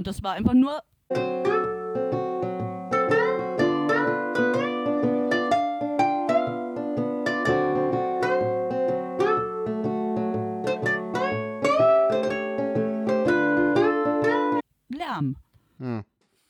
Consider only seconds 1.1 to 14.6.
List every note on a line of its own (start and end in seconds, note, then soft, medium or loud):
1.10 1.62 C4 medium
1.10 1.45 F#4 medium
1.15 1.60 D3 medium
1.15 2.41 F#3 medium
1.15 1.43 C5 medium
1.45 1.62 F#4 medium
1.45 2.08 A4 medium
1.64 2.08 D2 medium
1.95 2.90 C4 soft
2.12 2.56 D3 medium
2.12 3.38 F#4 medium
2.42 3.08 F#3 medium
2.59 3.04 A2 medium
2.91 3.55 C4 medium
2.91 3.09 A4 medium
3.08 3.53 D3 medium
3.08 3.57 F#3 medium
3.08 3.60 C5 medium
3.39 3.55 F#4 medium
3.57 4.02 G2 medium
3.57 4.06 D3 medium
3.57 4.38 B3 medium
3.57 3.88 D4 medium
3.57 4.07 F4 medium
3.57 3.89 D5 medium
3.89 4.85 D4 medium
3.89 4.34 B4 medium
4.07 4.51 D3 medium
4.07 5.31 F4 medium
4.35 5.02 B3 medium
4.35 4.52 B4 medium
4.54 4.99 D3 medium
4.54 5.30 D5 medium
4.86 5.80 D4 medium
5.02 5.47 D3 medium
5.02 5.49 B3 medium
5.31 5.48 F4 medium
5.31 5.51 D5 medium
5.51 5.95 G2 medium
5.51 5.96 F5 loud
5.81 6.76 D4 medium
5.99 6.43 D3 medium
5.99 7.26 F4 medium
5.99 6.27 G5 loud
6.28 6.95 B3 medium
6.28 7.21 F5 medium
6.47 6.91 D3 medium
6.76 7.48 D4 medium
6.97 7.41 D3 medium
6.97 7.42 B3 medium
7.26 7.42 F4 medium
7.26 7.44 D5 medium
7.45 7.89 D2 medium
7.45 7.92 D3 medium
7.45 8.22 F#3 medium
7.45 7.75 C4 medium
7.45 7.92 F#4 medium
7.45 8.22 D5 medium
7.75 8.69 C4 medium
7.92 8.37 D3 medium
7.92 9.18 F#4 medium
8.22 8.87 F#3 medium
8.22 9.22 C5 medium
8.41 8.85 A2 medium
8.70 9.35 C4 medium
8.88 9.33 D3 medium
8.88 10.15 F#3 medium
9.19 9.35 F#4 medium
9.19 9.82 A4 medium
9.37 9.82 D2 medium
9.66 10.63 A3 medium
9.84 10.29 D3 medium
9.84 11.12 F#4 medium
10.16 10.82 F#3 medium
10.34 10.79 A2 medium
10.64 11.61 A3 medium
10.64 10.72 C5 medium
10.82 11.27 D3 medium
10.82 11.31 F#3 medium
10.82 10.93 D5 medium
11.14 11.29 F#4 medium
11.14 11.63 C#5 medium
11.32 11.76 A2 medium
11.62 12.57 C#4 medium
11.62 12.12 E5 loud
11.79 12.24 E3 medium
11.79 13.06 G4 medium
12.10 12.75 A3 medium
12.10 12.22 C5 medium
12.23 12.72 E2 medium
12.23 12.28 C5 medium
12.30 13.08 C#5 medium
12.58 13.22 C#4 medium
12.75 13.20 E3 medium
12.75 13.22 A3 medium
13.07 13.23 G4 medium
13.07 13.26 C5 medium
13.25 13.69 G2 medium
13.25 13.73 D3 medium
13.25 14.05 D4 medium
13.25 13.55 F4 medium
13.25 13.76 B4 loud
13.57 13.74 F4 medium
13.75 14.19 D3 medium
13.75 14.51 F4 medium
13.75 14.24 A4 medium
14.05 14.61 D4 medium
14.22 14.61 D3 medium
14.22 14.61 B4 medium
14.52 14.61 F4 medium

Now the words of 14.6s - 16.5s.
Lärm. Hm.